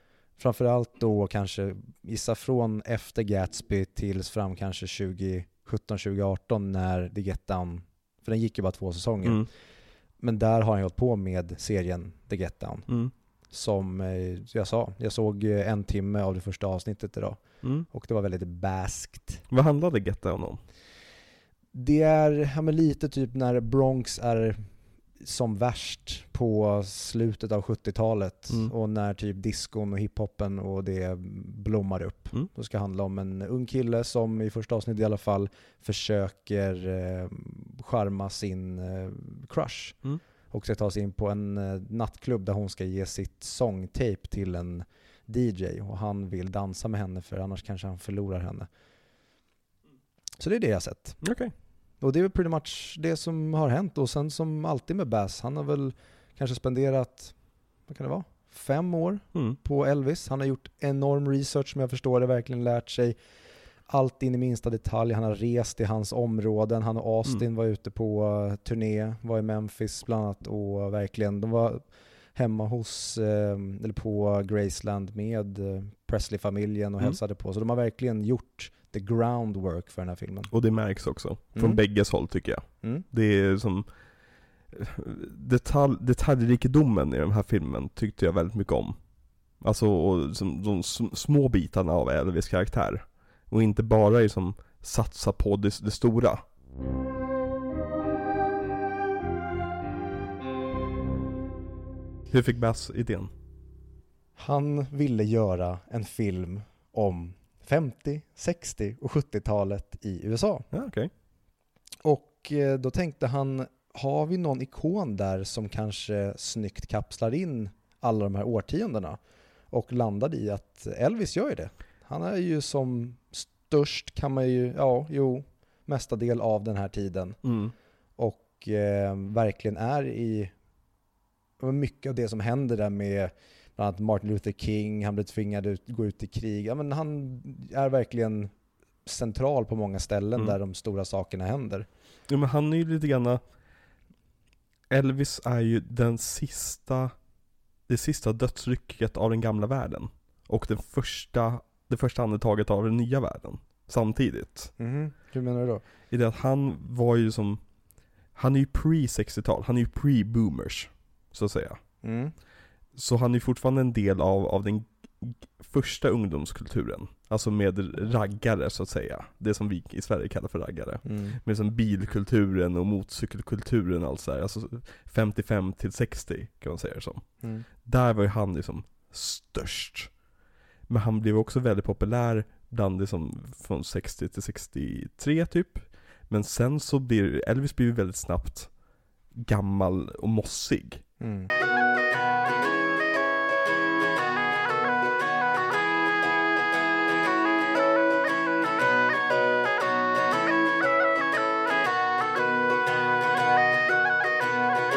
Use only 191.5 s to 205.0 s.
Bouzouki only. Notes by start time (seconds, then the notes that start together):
Already playing: B2 D#3 B3
191.60 B2 D#3 B3 F#4
191.95 D#3 B3 F#4
192.11 B2 D#3 B3 F#4
192.46 B2 D#3 B3 F#4
192.62 G#2 E3 C#4 E4
192.97 G#2 E3 C#4 E4
193.14 G#2 E3 C#4 E4
193.49 E3 C#4 E4
193.66 G#2 E3 C#4 E4
194.00 G#2 E3 C#4 E4
194.16 B2 D#3 B3 F#4
194.51 B2 D#3 B3 F#4
194.69 B2 D#3 B3 F#4
195.02 D#3 B3 F#4
195.19 B2 D#3 B3 F#4
195.54 B2 D#3 B3 F#4
195.71 G#2 E3 B3 E4
196.05 G#2 E3 B3 E4
196.22 G#2 E3 B3 E4
196.57 E3 B3 E4
196.72 G#2 E3 B3 E4
197.08 G#2 E3 B3 E4
197.23 A2 E3 C#4 E4
197.59 A2 E3 C#4 E4
197.75 A2 E3 C#4 E4
198.10 E3 C#4 E4
198.27 A2 E3 C#4 E4
198.62 A2 E3 C#4 E4
198.79 B2 F#3 B3 D#4
199.13 B2 F#3 B3 D#4
199.30 B2 F#3 B3 D#4
199.64 F#3 B3 D#4
199.80 B2 F#3 B3 D#4
200.15 B2 F#3 B3 D#4
200.31 A2 E3 C#4 E4
200.65 A2 E3 C#4 E4
200.83 A2 E3 C#4 E4
201.16 E3 C#4 E4
201.32 A2 E3 C#4 E4
201.67 A2 E3 C#4 E4
201.84 B2 D#3 B3 F#4
202.18 B2 D#3 B3 F#4
202.36 B2 D#3 B3 F#4
202.70 D#3 B3 F#4
202.87 B2 D#3 B3 F#4
203.21 B2 D#3 B3 F#4
203.37 B2 D#3 B3 F#4
203.72 B2 D#3 B3 F#4
203.89 B2 D#3 B3 F#4
204.24 D#3 B3 F#4
204.41 B2 D#3 B3 F#4
204.75 B2 D#3 B3 F#4
204.91 G#2 E3 C#4 E4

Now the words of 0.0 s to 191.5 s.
framförallt då kanske gissa från efter Gatsby tills fram kanske 2017-2018 när The Get Down, för den gick ju bara två säsonger. Mm. Men där har han ju hållit på med serien The Get Down. Mm. Som eh, jag sa, jag såg eh, en timme av det första avsnittet idag Mm. och det var väldigt baskt. Vad handlade Get Down om? Det är ja, lite typ när Bronx är som värst på slutet av 70-talet Mm. och när typ diskon och hiphopen och det blommar upp. Mm. Det ska handla om en ung kille som i första avsnittet i alla fall försöker eh, charma sin eh, crush Mm. Och ska ta sig in på en eh, nattklubb där hon ska ge sitt sångtape till en DJ och han vill dansa med henne för annars kanske han förlorar henne. Så det är det jag har sett. Okej. Och det är väl pretty much det som har hänt och sen som alltid med Bass, han har väl kanske spenderat, vad kan det vara, fem år Mm. på Elvis. Han har gjort enorm research som jag förstår det, verkligen lärt sig allt in i minsta detalj. Han har rest i hans områden, han och Austin Mm. var ute på uh, turné, var i Memphis bland annat och verkligen, de var hemma hos, eh, eller på Graceland med eh, Presley-familjen och Mm. hälsade på. Så de har verkligen gjort the groundwork för den här filmen. Och det märks också. Från Mm. bägges håll tycker jag. Mm. Det är som detalj, detaljrikedomen i den här filmen tyckte jag väldigt mycket om. Alltså och som, de sm- små bitarna av Elvis karaktär. Och inte bara liksom satsa på det, det stora. Hur fick Bass idén? Han ville göra en film om 50, 60 och 70-talet i USA. Ja, okej. Och eh, då tänkte han, har vi någon ikon där som kanske snyggt kapslar in alla de här årtiondena? Och landade i att Elvis gör ju det. Han är ju som störst kan man ju, ja, jo, mesta del av den här tiden. Mm. och eh, verkligen är i mycket av det som händer där med bland annat Martin Luther King, han blir tvingad att gå ut i krig. Ja, men han är verkligen central på många ställen Mm. där de stora sakerna händer. Ja men han är ju lite grann Elvis är ju den sista Det sista dödsrycket av den gamla världen Och den första Det första andetaget av den nya världen Samtidigt Hur menar du då? I det att han var ju som Han är ju pre-60-tal, han är ju pre-boomers Så att säga Mm. Så han är ju fortfarande en del av, av den första ungdomskulturen Alltså med raggare så att säga Det som vi i Sverige kallar för raggare Mm. med som bilkulturen och motorcykelkulturen och allt så här. Alltså 55 till 60 kan man säga det som. Mm. Där var ju han liksom störst. Men han blev också väldigt populär bland liksom från 60 till 63 typ. Men sen så blir Elvis blir väldigt snabbt gammal och mossig Mm.